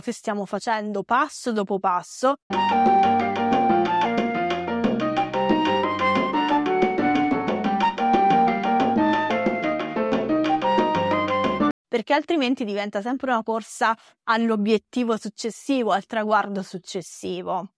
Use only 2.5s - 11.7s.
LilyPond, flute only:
\new Staff \with { instrumentName = "Flute" } { \time 4/4 \key g \minor \tempo 4 = 182 bes''8 g''4. f''8 g''4. | a''8 f''2 r4. | g''8 bes''4. c'''8 c'''4 bes''8 | a''8 fis''4 fis''2 r8 |
bes''8 g''4. f''8 g''4 a''8~ | a''8 f''2 r4. | g''8 bes''4. c'''8 c'''4 d'''8 | }